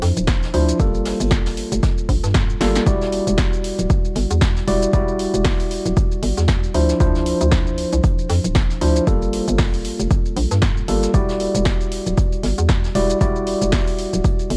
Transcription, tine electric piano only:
0.00 0.51 F3 loud
0.00 0.51 D4 medium
0.00 0.51 E4 medium
0.00 0.51 C5 loud
0.54 0.77 F3 medium
0.54 0.77 D4 medium
0.54 0.77 E4 medium
0.54 0.77 C5 loud
0.80 2.58 G3 medium
0.80 2.58 A#3 medium
0.80 2.58 F4 medium
0.80 2.58 A4 loud
2.61 2.84 G3 medium
2.61 2.84 A#3 medium
2.61 2.84 F4 medium
2.61 2.84 A4 loud
2.86 4.65 G3 medium
2.86 4.65 E4 medium
2.86 4.65 F#4 medium
2.86 4.65 D5 loud
4.67 4.91 G3 medium
4.67 4.91 E4 medium
4.67 4.91 F#4 medium
4.67 4.91 D5 loud
4.93 6.72 G3 medium
4.93 6.72 E4 medium
4.93 6.72 F#4 medium
4.93 6.72 D5 loud
6.74 6.98 F3 medium
6.74 6.98 D4 medium
6.74 6.98 E4 medium
6.74 6.98 C5 loud
7.00 8.79 F3 loud
7.00 8.79 D4 medium
7.00 8.79 E4 medium
7.00 8.79 C5 loud
8.81 9.05 F3 medium
8.81 9.05 D4 medium
8.81 9.05 E4 medium
8.81 9.05 C5 loud
9.07 10.86 G3 loud
9.07 10.86 A#3 medium
9.07 10.86 F4 medium
9.07 10.86 A4 loud
10.88 11.11 G3 medium
10.88 11.11 A#3 medium
10.88 11.11 F4 medium
10.88 11.12 A4 medium
11.14 12.92 G3 medium
11.14 12.92 E4 medium
11.14 12.93 F#4 medium
11.14 12.93 D5 loud
12.95 13.18 G3 medium
12.95 13.18 E4 medium
12.95 13.18 F#4 medium
12.95 13.18 D5 loud
13.21 14.57 G3 loud
13.21 14.57 E4 medium
13.21 14.57 F#4 medium
13.21 14.57 D5 loud

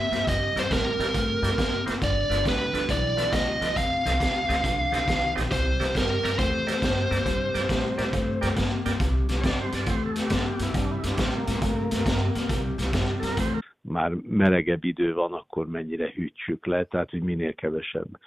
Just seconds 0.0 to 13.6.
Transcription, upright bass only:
0.11 0.22 G2 medium
0.27 0.48 G2 medium
0.56 0.66 G2 medium
0.71 0.91 A2 medium
0.99 1.09 A2 medium
1.15 1.35 G2 medium
1.42 1.53 G2 medium
1.58 1.79 G2 medium
1.85 1.96 F#1 medium
2.02 2.22 G1 medium
2.29 2.40 G1 medium
2.46 2.66 D2 medium
2.73 2.84 D2 medium
2.89 3.20 B1 medium
3.33 3.53 D2 medium
3.61 3.71 D2 medium
3.77 3.97 F1 medium
4.05 4.16 C2 medium
4.20 4.41 D2 medium
4.49 4.59 D2 medium
4.64 4.84 C2 medium
4.92 5.02 C2 medium
5.08 5.28 C2 medium
5.36 5.47 A#1 medium
5.52 5.72 C2 medium
5.80 5.90 C2 medium
5.95 6.15 G2 medium
6.23 6.34 G2 medium
6.38 6.69 E2 medium
6.82 7.03 G2 medium
7.11 7.21 G2 medium
7.26 7.46 G2 medium
7.54 7.65 G2 medium
7.69 7.90 A2 medium
7.98 8.09 A2 medium
8.13 8.34 G2 medium
8.43 8.53 G2 medium
8.57 8.77 G2 medium
8.86 8.96 G2 medium
9.00 9.21 C2 medium
9.29 9.40 C2 medium
9.44 9.64 G2 medium
9.72 9.83 G2 medium
9.87 10.18 E2 medium
10.31 10.52 G2 medium
10.59 10.70 G2 medium
10.74 10.95 G2 medium
11.04 11.14 G2 medium
11.18 11.39 A2 medium
11.48 11.58 A2 medium
11.62 11.83 G2 medium
11.91 12.02 G2 medium
12.06 12.27 G2 medium
12.35 12.46 G2 medium
12.49 12.70 C2 medium
12.78 12.89 C2 medium
12.93 13.14 G2 medium
13.22 13.33 G2 medium
13.38 13.62 E2 medium

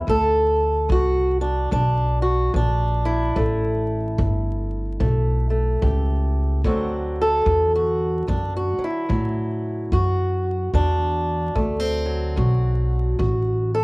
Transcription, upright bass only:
0.08 0.88 D2 medium
0.89 1.69 C2 medium
1.72 2.52 B1 medium
2.54 3.34 A#1 medium
3.36 4.16 A1 medium
4.19 4.98 G1 medium
5.00 5.80 B1 medium
5.82 6.62 C#2 medium
6.64 7.44 D2 medium
7.46 8.26 E2 medium
8.29 8.75 F#2 medium
8.78 muted upright bass stroke soft
9.09 9.89 A2 medium
9.92 10.71 F#2 medium
10.74 11.53 E2 medium
11.55 12.35 D2 medium
12.37 13.17 B1 medium
13.19 13.84 A1 medium

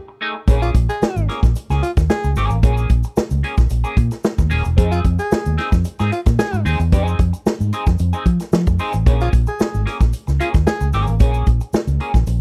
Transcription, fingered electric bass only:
0.48 0.70 A#1 medium
0.75 0.86 A#1 loud
1.02 muted fingered electric bass stroke soft
1.16 1.26 G#1 medium
1.43 1.53 A#1 medium
1.70 1.80 C#2 medium
1.97 2.07 D#2 loud
2.24 2.34 C#2 medium
2.36 2.48 G#1 medium
2.51 2.61 A1 medium
2.63 2.85 A#1 loud
2.90 3.01 A#1 loud
3.17 muted fingered electric bass stroke soft
3.31 3.41 C#2 medium
3.58 3.68 A#1 medium
3.71 3.82 A#1 medium
3.97 4.09 A#2 loud
4.39 4.49 D#2 medium
4.51 4.63 D#1 medium
4.66 4.76 E1 medium
4.78 5.00 F2 loud
5.05 5.16 F2 loud
5.32 muted fingered electric bass stroke medium
5.46 5.56 D#2 medium
5.73 5.83 F2 loud
6.00 6.10 G#2 medium
6.27 6.37 A#2 medium
6.53 6.63 G#2 medium
6.66 6.77 D#2 medium
6.80 6.93 E2 medium
6.93 7.14 F2 loud
7.19 7.31 F2 loud
7.46 muted fingered electric bass stroke medium
7.60 7.70 G#2 loud
7.87 7.97 F2 medium
8.00 8.11 F2 loud
8.26 8.37 F3 medium
8.53 8.64 F3 loud
8.67 8.77 F2 medium
8.94 9.04 A1 medium
9.06 9.28 A#1 medium
9.33 9.45 A#1 loud
9.60 muted fingered electric bass stroke soft
9.74 9.84 G#1 medium
10.01 10.11 A#1 medium
10.28 10.38 C#2 medium
10.55 10.64 D#2 loud
10.81 10.91 C#2 medium
10.93 11.05 G#1 loud
11.08 11.18 A1 medium
11.21 11.42 A#1 loud
11.47 11.58 A#1 loud
11.73 muted fingered electric bass stroke soft
11.87 11.97 C#2 medium
12.15 12.24 A#1 loud
12.27 12.38 A#1 loud

